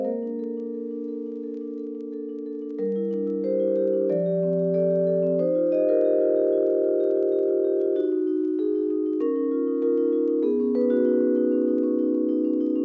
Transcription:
\new Staff \with { instrumentName = "Vibraphone" } { \time 4/4 \key c \dorian \tempo 4 = 94 << { bes'2. r4 | \key ees \lydian bes'4 c''4 d''4 d''4 | c''8 ees''16 bes'2.~ bes'16 | fis'4 aes'4 ais'4 ais'4 |
aes'8 b'16 fis'2.~ fis'16 | } \\ { bes16 d'16 a'16 d'16 a'16 d'16 a'16 d'16 a'16 d'16 a'16 d'16 a'16 d'16 a'16 d'16 | g16 e'16 d'16 e'16 g'16 e'16 g'16 d'16 f16 g'16 c'16 g'16 a'16 g'16 a'16 c'16 | ees'16 f'16 g'16 f'16 g'16 f'16 g'16 f'16 g'16 f'16 g'16 f'16 g'16 f'16 g'16 f'16 | ees'16 ees'16 ees'16 ees'16 ees'16 ees'16 ees'16 ees'16 cis'16 dis'16 eis'16 dis'16 eis'16 dis'16 eis'16 dis'16 |
b16 cis'16 dis'16 cis'16 dis'16 cis'16 dis'16 cis'16 dis'16 cis'16 dis'16 cis'16 dis'16 cis'16 dis'16 cis'16 | } >> }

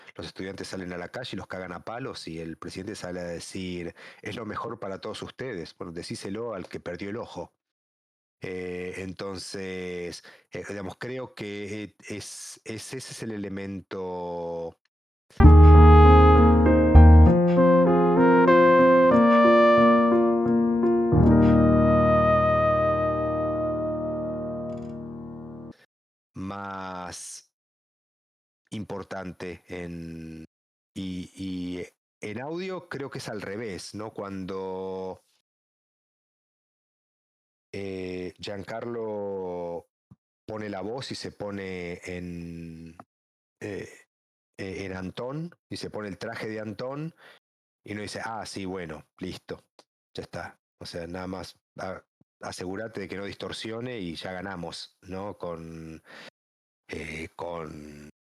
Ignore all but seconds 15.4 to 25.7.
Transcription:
<<
  \new Staff \with { instrumentName = "Flugelhorn" } { \time 6/8 \key ees \major \tempo 4. = 58 aes'2~ aes'8 r8 | r8 c''8 aes'8 bes'8 c''4 | d''2 r4 | ees''2.~ |
ees''2. | }
  \new Staff \with { instrumentName = "Grand piano" } { \time 6/8 \key ees \major ees8 bes8 c'8 bes8 <ees' c''>8 <bes g''>8 | f8 c'8 f'8 c'8 f'8 c'8 | bes8 f'8 bes8 f'8 bes8 f'8 | <ees, bes, g bes ees' bes'>2.~ |
<ees, bes, g bes ees' bes'>2. | }
  \new Staff \with { instrumentName = "Fingered electric bass" } { \clef bass \time 6/8 \key ees \major ees,2~ ees,8 ees,8 | r2. | r2. | r2. |
r2. | }
>>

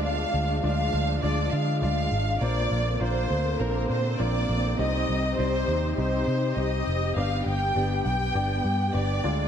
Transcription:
<<
  \new Staff \with { instrumentName = "Violin section" } { \time 4/4 \key g \phrygian \tempo 4 = 101 f''4 f''4 d''8 f''8 f''4 | d''4 c''4 bes'8 c''8 d''4 | ees''4 c''4 c''4 ees''4 | f''8 g''4 g''4. d''4 | }
  \new Staff \with { instrumentName = "Grand piano" } { \time 4/4 \key g \phrygian <aes d' f' d''>8 r8 <aes d' f' d''>4 <aes d' f' d''>4 <aes d' f' d''>4 | <bes d' f' c''>4 <bes d' f' c''>4 <bes d' f' c''>4 <bes d' f' d''>4 | <c' ees' g' ees''>4 <c' ees' g' d''>4 <c' ees' g' ees''>4 <c' ees' g' c''>4 | <b d' g' d''>4 <b d' g' d''>4 <b d' g' d''>4 <b d' g' d''>8 <aes d' f' d''>8 | }
  \new Staff \with { instrumentName = "Grand piano" } { \clef bass \time 4/4 \key g \phrygian d4 r2. | bes,4. r2 r8 | c4. r2 r8 | g,4. r2 d8 | }
  \new Staff \with { instrumentName = "String section" } { \time 4/4 \key g \phrygian << { d'1 | c'1 | g'1~ | g'2.~ g'8 f'8 | } \\ { <f aes>1 | <d bes>1 | <c ees'>1 | b2.~ b8 aes8 | } >> }
  \new Staff \with { instrumentName = "Picked electric bass" } { \clef bass \time 4/4 \key g \phrygian d,8 d,8 d,8 d,8 d,8 d8 d,8 aes,,8 | bes,,8 bes,,8 bes,,8 d,8 bes,,8 bes,8 bes,,8 bes,,8 | c,8 c,8 c,8 ees,8 c,8 c8 c,8 f,,8 | g,,8 g,,8 g,,8 b,,8 g,,8 g,8 g,,8 d,8 | }
>>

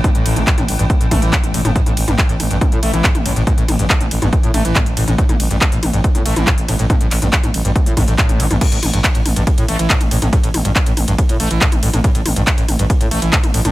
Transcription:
<<
  \new Staff \with { instrumentName = "Synth drone" } { \clef bass \time 4/4 \key c \major \tempo 4 = 140 <a, e>1~ | <a, e>1~ | <a, e>1~ | <a, e>1~ |
<a, e>1 | r1 | r1 | r1 | }
  \new Staff \with { instrumentName = "Acid bass" } { \clef bass \time 4/4 \key c \major a,16 a,8 c'16 r16 a,16 r16 g,16 r16 a,16 a16 e16 g,16 r16 a,16 a,16 | a,16 a,16 r16 g,16 r16 a,16 r16 g,16 r16 a,16 a16 e16 g,16 r16 a,16 a,16 | a,16 a,16 r16 g,16 r16 a,16 r16 g,16 r16 a,16 a16 e16 g,16 r16 a,16 a,16 | a,16 a,16 r16 g,16 r16 a,16 r16 g,16 r16 a,16 a16 e16 g,16 r16 a,16 a,16 |
a,16 a,16 r16 g,16 r16 a,16 r16 g,16 r16 a,16 a,16 a,16 a,8 e16 g,16 | a,16 a,16 r16 g,16 r16 a,16 r16 g,16 r16 a,16 a16 e16 g,16 r16 a,16 a,16 | a,16 a,16 r16 g,16 r16 a,16 r16 g,16 r16 a,16 a16 e16 g,16 r16 a,16 a,16 | a,16 a,16 r16 g,16 r16 a,16 r16 g,16 r16 a,16 a16 e16 g,16 r16 a,16 a,16 | }
  \new Staff \with { instrumentName = "FM bass" } { \clef bass \time 4/4 \key c \major r16 a,,16 a,,16 a,,16 r16 a,,16 a,,16 a,,16 r16 a,,16 a,,16 a,,16 r16 a,,16 a,,16 g,,16 | r16 a,,16 a,,16 a,,16 r16 a,,16 a,,16 a,,16 r16 a,16 a,,16 a,,16 r16 a,,16 a,,16 a,,16 | r16 a,,16 a,,16 a,,16 r16 a,,16 a,,16 a,,16 r16 a,16 a,,16 a,,16 r16 a,,16 a,,16 a,,16 | r16 a,,16 a,,16 a,,16 r16 a,,16 a,,16 a,,16 r16 a,16 a,,16 a,,16 r16 a,,16 a,,16 a,,16 |
r16 a,,16 a,,16 a,,16 r16 a,,16 a,,16 a,,16 r16 a,16 a,,16 a,,16 r16 a,,16 a,,16 a,,16 | r16 a,,16 a,,16 a,,16 r16 a,,16 a,,16 a,,16 r16 a,16 a,,16 a,,16 r16 a,,16 a,,16 a,,16 | r16 a,,16 a,,16 a,,16 r16 a,,16 a,,16 a,,16 r16 a,16 a,,16 a,,16 r16 a,,16 a,,16 a,,16 | r16 a,,16 a,,16 a,,16 r16 a,,16 a,,16 a,,16 r16 a,16 a,,16 a,,16 r16 a,,16 a,,16 a,,16 | }
  \new DrumStaff \with { instrumentName = "Drums" } \drummode { \time 4/4 <hh bd toml>16 hh16 <hho cymr>16 <hh toml>16 <hc hh bd>16 <hh toml>16 <hho cymr>16 hh16 <hh bd toml>16 hh16 <hho bd cymr toml>16 hh16 <hc hh bd>16 <hh toml>16 <hho cymr>16 <hh toml>16 | <hh bd>16 <hh toml>16 <hho cymr>16 <hh toml>16 <hc hh bd>16 hh16 <hho cymr toml>16 hh16 <hh bd toml>16 hh16 <hho cymr>16 <hh toml>16 <hc hh bd>16 <hh toml>16 <hho cymr>16 hh16 | <hh bd toml>16 hh16 <hho cymr toml>16 hh16 <hc hh bd>16 <hh toml>16 <hho cymr>16 <hh toml>16 <hh bd>16 hh16 <hho cymr toml>16 hh16 <hc hh bd toml>16 hh16 <hho cymr>16 <hh toml>16 | <hh bd>16 <hh toml>16 <hho cymr>16 hh16 <hc hh bd toml>16 hh16 <hho cymr toml>16 hh16 <hh bd>16 <hh toml>16 <hho cymr>16 <hh toml>16 <hc hh bd>16 hh16 <hho cymr toml>16 hh16 |
<hh bd toml>16 hh16 <hc hho cymr>16 <hh toml>16 <hc hh bd>16 <hh toml>16 <hho cymr>16 hh16 <hh bd toml>16 hh16 <hho bd cymr toml>16 hh16 <hc hh bd>16 <hh toml>16 <hho cymr>16 <hh toml>16 | <cymc hh bd cymr>16 <hh cymr>16 <hho cymr toml>16 <hh cymr>16 <hc hh bd cymr>16 <hh cymr>16 <hho cymr toml>16 <hh cymr>16 <hh bd cymr>16 <hh cymr>16 <hho cymr>16 <hh cymr>16 <hc hh bd cymr>16 <hh cymr toml>16 <hho cymr>16 <hh cymr toml>16 | <hh bd cymr>16 <hh cymr>16 <hho cymr toml>16 <hh cymr>16 <hc hh bd cymr>16 <hh cymr>16 <hho cymr toml>16 <hh cymr>16 <hh bd cymr>16 <hh cymr>16 <hho cymr>16 <hh cymr>16 <hc hh bd cymr>16 <hh cymr toml>16 <hho cymr>16 <hh cymr toml>16 | <hh bd cymr>16 <hh cymr>16 <hho cymr toml>16 <hh cymr>16 <hc hh bd cymr>16 <hh cymr>16 <hho cymr toml>16 <hh cymr>16 <hh bd cymr>16 <hh cymr>16 <hho cymr>16 <hh cymr>16 <hc hh bd cymr>16 <hh cymr toml>16 <hho cymr>16 <hh cymr toml>16 | }
>>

